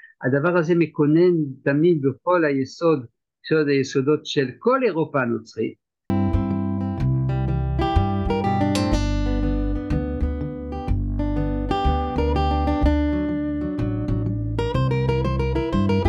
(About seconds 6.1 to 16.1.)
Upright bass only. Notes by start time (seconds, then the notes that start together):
Already playing: G2
6.33 G2
7.00 C2
7.96 G2
8.25 G2
8.91 G1
9.90 D2
10.20 D2
10.88 G1
11.84 D2
12.16 D2
12.82 D2
13.79 A1
14.08 A1
14.74 C2
15.73 G2
16.05 G2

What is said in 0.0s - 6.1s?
הדבר הזה מקונן תמיד בכל היסוד יסוד היסודות של כל אירופה הנוצרית